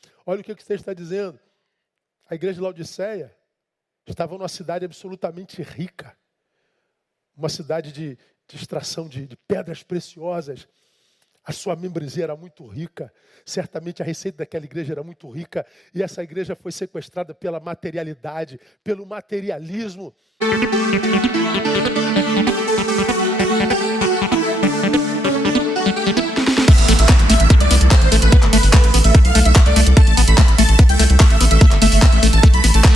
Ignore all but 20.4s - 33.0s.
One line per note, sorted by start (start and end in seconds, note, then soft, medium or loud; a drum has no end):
20.40 26.67 A3 medium
20.40 26.67 A4 medium
20.40 20.59 A4 medium
20.52 20.56 G3 medium
20.62 20.65 B3 loud
20.72 20.90 G4 loud
20.93 20.97 G3 medium
21.03 21.20 F#4 loud
21.13 21.18 G3 medium
21.24 21.26 B3 loud
21.34 21.51 E4 medium
21.54 21.59 G3 medium
21.65 21.82 D4 medium
21.75 21.79 G3 medium
21.85 21.88 B3 loud
21.95 22.07 D4 medium
22.16 22.21 G3 medium
22.16 22.33 D4 medium
22.37 22.41 G3 medium
22.47 22.50 B3 loud
22.47 22.58 G4 medium
22.67 22.79 A4 medium
22.78 22.82 G3 medium
22.88 23.00 G4 medium
22.98 23.03 G3 medium
23.08 23.11 B3 loud
23.08 23.26 F#4 loud
23.39 23.44 G3 medium
23.39 23.57 F#4 loud
23.60 23.64 G3 medium
23.70 23.73 B3 loud
23.70 23.88 G4 loud
24.01 24.05 G3 medium
24.01 24.18 F#4 loud
24.21 24.26 G3 medium
24.32 24.34 B3 medium
24.32 24.49 E4 medium
24.63 24.67 G3 medium
24.63 24.80 D4 medium
24.83 24.88 G3 medium
24.93 24.96 B3 loud
24.93 25.11 D4 medium
25.24 25.29 G3 medium
25.24 25.36 C#4 medium
25.45 25.49 G3 medium
25.45 25.62 D4 medium
25.55 25.58 B3 loud
25.76 25.87 F#4 medium
25.86 25.90 G3 medium
25.96 26.08 G4 medium
26.06 26.11 G3 medium
26.17 26.19 B3 loud
26.17 26.27 E4 medium
26.37 snare medium
26.47 snare medium
26.58 snare medium
26.68 32.96 A3 medium
26.68 26.73 A3 loud
26.68 32.96 A4 medium
26.68 26.86 E5 loud
26.68 kick loud
26.68 closed hi-hat medium
26.68 crash loud
26.68 downlifter medium
26.78 26.85 A1 medium
26.78 closed hi-hat medium
26.89 26.95 A1 loud
26.89 26.93 A3 loud
26.89 open hi-hat loud
26.99 27.05 A1 medium
26.99 27.16 E5 medium
26.99 closed hi-hat medium
27.09 27.14 B3 medium
27.09 kick loud
27.09 clap loud
27.09 closed hi-hat medium
27.19 27.26 A1 medium
27.19 closed hi-hat medium
27.30 27.36 A1 loud
27.30 27.34 A3 loud
27.30 27.47 E5 loud
27.30 open hi-hat loud
27.40 27.46 A1 medium
27.40 closed hi-hat medium
27.50 27.55 A3 loud
27.50 kick loud
27.50 closed hi-hat medium
27.60 27.67 C2 medium
27.60 27.78 D5 loud
27.60 closed hi-hat medium
27.71 27.77 C2 loud
27.71 27.75 B3 medium
27.71 open hi-hat loud
27.81 27.88 C2 loud
27.81 closed hi-hat medium
27.91 27.96 A3 loud
27.91 28.09 C5 medium
27.91 kick loud
27.91 clap loud
27.91 closed hi-hat medium
28.02 28.08 A1 medium
28.02 closed hi-hat medium
28.12 28.18 A1 loud
28.12 28.16 A3 loud
28.12 open hi-hat loud
28.22 28.29 A1 medium
28.22 28.40 B4 loud
28.22 closed hi-hat medium
28.32 28.37 B3 medium
28.32 kick loud
28.32 closed hi-hat medium
28.43 28.49 G1 medium
28.43 clap soft
28.43 closed hi-hat medium
28.53 28.59 G1 medium
28.53 28.58 A3 loud
28.53 28.65 B4 medium
28.53 open hi-hat loud
28.63 28.70 G1 medium
28.63 open hi-hat medium
28.73 28.78 A3 loud
28.73 28.91 B4 loud
28.73 kick loud
28.73 clap loud
28.73 closed hi-hat medium
28.84 28.90 A1 medium
28.84 closed hi-hat medium
28.94 29.01 A1 loud
28.94 28.99 B3 medium
28.94 open hi-hat loud
29.04 29.11 A1 loud
29.04 29.16 E5 medium
29.04 closed hi-hat medium
29.15 29.19 A3 loud
29.15 kick loud
29.15 closed hi-hat medium
29.25 29.31 B1 medium
29.25 29.37 F5 loud
29.25 closed hi-hat medium
29.35 29.42 B1 loud
29.35 29.40 A3 loud
29.35 open hi-hat loud
29.45 29.52 B1 medium
29.45 29.57 E5 medium
29.45 closed hi-hat medium
29.56 29.60 B3 medium
29.56 kick loud
29.56 clap loud
29.56 closed hi-hat medium
29.66 29.72 C2 medium
29.66 29.84 D5 medium
29.66 closed hi-hat medium
29.76 29.83 C2 loud
29.76 29.81 A3 loud
29.76 open hi-hat loud
29.86 29.93 C2 medium
29.86 closed hi-hat medium
29.97 30.01 A3 loud
29.97 30.14 A5 loud
29.97 kick loud
29.97 closed hi-hat medium
30.07 30.14 A1 medium
30.07 closed hi-hat medium
30.17 30.24 A1 loud
30.17 30.22 B3 medium
30.17 open hi-hat loud
30.28 30.34 A1 medium
30.28 30.45 B5 medium
30.28 closed hi-hat medium
30.38 30.42 A3 loud
30.38 kick loud
30.38 clap loud
30.38 closed hi-hat medium
30.48 30.55 A1 medium
30.48 closed hi-hat medium
30.58 30.65 A1 loud
30.58 30.63 A3 loud
30.58 30.76 A5 loud
30.58 open hi-hat loud
30.69 30.75 A1 medium
30.69 closed hi-hat medium
30.79 30.84 B3 medium
30.79 kick loud
30.79 closed hi-hat medium
30.89 30.96 C2 medium
30.89 31.07 G5 loud
30.89 closed hi-hat medium
30.99 31.06 C2 loud
30.99 31.04 A3 loud
30.99 open hi-hat loud
31.10 31.16 C2 medium
31.10 closed hi-hat medium
31.20 31.25 A3 loud
31.20 31.38 E5 medium
31.20 kick loud
31.20 clap loud
31.20 closed hi-hat medium
31.30 31.37 A1 medium
31.30 closed hi-hat medium
31.41 31.47 A1 loud
31.41 31.45 B3 medium
31.41 open hi-hat loud
31.51 31.57 A1 loud
31.51 31.68 E5 medium
31.51 closed hi-hat medium
31.61 31.66 A3 loud
31.61 kick loud
31.61 closed hi-hat medium
31.71 31.78 G1 medium
31.71 clap soft
31.71 closed hi-hat medium
31.82 31.88 G1 loud
31.82 31.86 A3 loud
31.82 31.93 E5 medium
31.82 open hi-hat loud
31.92 31.98 G1 medium
31.92 open hi-hat medium
32.02 32.07 B3 medium
32.02 32.20 E5 medium
32.02 kick loud
32.02 clap loud
32.02 closed hi-hat medium
32.13 32.19 A1 medium
32.13 closed hi-hat medium
32.23 32.29 A1 loud
32.23 32.27 A3 loud
32.23 open hi-hat loud
32.33 32.40 A1 medium
32.33 32.45 A5 medium
32.33 closed hi-hat soft
32.43 32.48 A3 loud
32.43 kick loud
32.43 closed hi-hat medium
32.54 32.60 B1 medium
32.54 32.65 B5 medium
32.54 closed hi-hat medium
32.64 32.70 A1 loud
32.64 32.67 B3 medium
32.64 open hi-hat loud
32.74 32.81 A1 medium
32.74 32.86 A5 medium
32.74 closed hi-hat medium
32.84 32.96 A3 medium
32.84 kick loud
32.84 clap loud
32.84 closed hi-hat medium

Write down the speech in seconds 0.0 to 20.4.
Olha o que você está dizendo. A igreja de Laodiceia estava numa cidade absolutamente rica. Uma cidade de, de extração de, de pedras preciosas. A sua membresia era muito rica. Certamente a receita daquela igreja era muito rica. E essa igreja foi sequestrada pela materialidade, pelo materialismo.